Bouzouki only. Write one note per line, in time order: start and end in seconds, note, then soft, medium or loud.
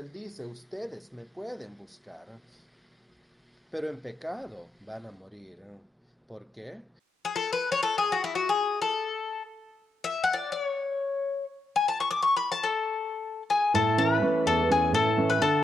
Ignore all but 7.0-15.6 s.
7.25 7.36 G#4 medium
7.35 7.52 A4 medium
7.53 7.71 B4 medium
7.72 7.82 C#5 medium
7.83 7.98 A4 medium
7.98 8.13 G#4 medium
8.12 8.24 F#4 medium
8.24 8.35 E4 medium
8.35 8.50 F#4 medium
8.49 8.81 G#4 medium
8.82 9.42 A4 medium
10.04 10.23 E5 medium
10.24 10.34 F#5 medium
10.33 10.52 D5 medium
10.52 11.43 C#5 medium
11.76 11.88 G#5 medium
11.88 12.00 A5 medium
12.00 12.10 C#6 medium
12.11 12.22 D6 medium
12.23 12.36 C#6 medium
12.37 12.51 B5 medium
12.52 12.65 A5 medium
12.63 13.42 A4 medium
13.50 13.72 G#4 medium
13.75 13.97 A4 medium
13.98 14.15 A#4 medium
14.15 14.48 B4 medium
14.47 14.69 A4 medium
14.72 14.93 G#4 medium
14.94 15.31 A4 medium
15.30 15.42 B4 medium
15.42 15.63 A4 medium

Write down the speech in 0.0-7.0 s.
Él dice, ustedes me pueden buscar, pero en pecado van a morir. ¿Por qué?